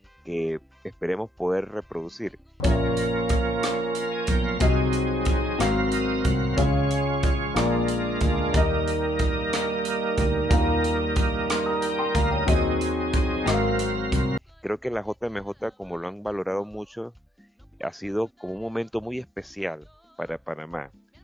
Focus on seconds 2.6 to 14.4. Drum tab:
HH |xxxxxx|xxxxxx|xxxxxx|xxxxxx|
SD |---r--|---r--|---r--|---r--|
BD |o-o--o|o-o--o|o-o--o|o-o--o|

HH |xxxxxx|xxxxxx|
SD |---r--|---r--|
BD |o-o--o|o-o--o|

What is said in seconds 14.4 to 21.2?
Creo que la JMJ, como lo han valorado mucho, ha sido como un momento muy especial para Panamá.